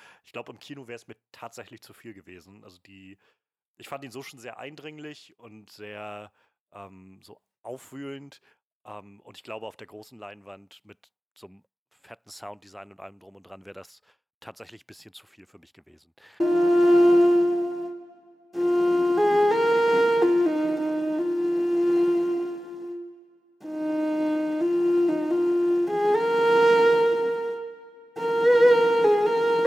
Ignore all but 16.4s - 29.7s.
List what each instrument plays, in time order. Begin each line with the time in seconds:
16.40 horsehead fiddle F4
16.45 xiao F5
18.57 horsehead fiddle F4
19.17 horsehead fiddle G#4
19.51 horsehead fiddle A#4
20.22 horsehead fiddle F4
20.46 horsehead fiddle D#4
20.81 horsehead fiddle D#4
21.18 horsehead fiddle F4
23.66 horsehead fiddle D#4
24.60 horsehead fiddle F4
25.09 horsehead fiddle D#4
25.31 horsehead fiddle F4
25.91 horsehead fiddle G#4
26.15 horsehead fiddle A#4
28.18 horsehead fiddle A#4
29.04 horsehead fiddle G#4
29.26 horsehead fiddle A#4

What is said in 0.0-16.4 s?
Ich glaube, im Kino wäre es mir tatsächlich zu viel gewesen. Also die, ich fand ihn so schon sehr eindringlich und sehr ähm, so aufwühlend, Ähm, und ich glaube, auf der großen Leinwand mit so einem fetten Sounddesign und allem drum und dran wäre das tatsächlich ein bisschen zu viel für mich gewesen.